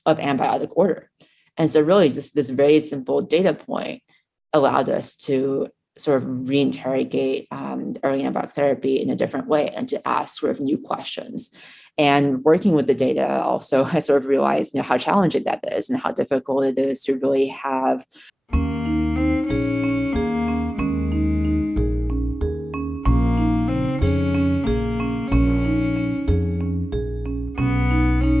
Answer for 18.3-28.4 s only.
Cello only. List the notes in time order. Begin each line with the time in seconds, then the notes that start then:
18.51 A#3
19.16 C4
19.46 C#4
20.12 A#3
20.78 G#3
23.06 A#3
23.68 C4
24.01 C#4
24.64 A#3
25.27 C#4
27.58 B3
28.21 C#4